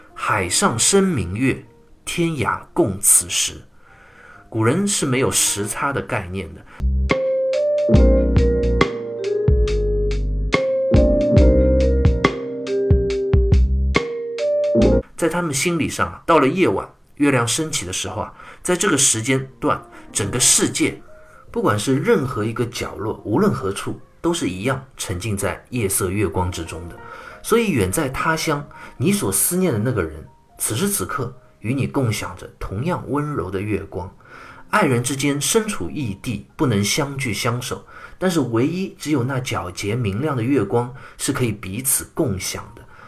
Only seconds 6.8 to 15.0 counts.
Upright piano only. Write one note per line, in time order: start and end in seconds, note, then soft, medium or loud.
6.80 7.87 C3 medium
6.80 7.88 G3 medium
6.80 7.90 D4 medium
6.80 7.91 D#4 medium
6.80 7.92 A#4 medium
7.88 10.87 A#2 medium
7.88 10.88 G#3 medium
7.94 10.90 C4 medium
7.94 10.91 D4 medium
7.99 10.92 A#4 medium
10.91 11.35 A#2 soft
10.91 11.36 G#3 soft
10.91 11.37 C4 soft
10.95 11.35 D4 soft
10.95 11.38 C5 medium
11.31 14.73 C3 medium
11.31 14.74 G3 medium
11.36 14.75 D4 medium
11.36 14.77 D#4 medium
11.41 14.78 A#4 medium
14.75 15.02 A#2 medium
14.75 15.02 G#3 medium
14.80 15.02 C4 medium
14.80 15.02 D4 medium
14.85 14.90 G#4 medium
14.91 15.02 A#4 medium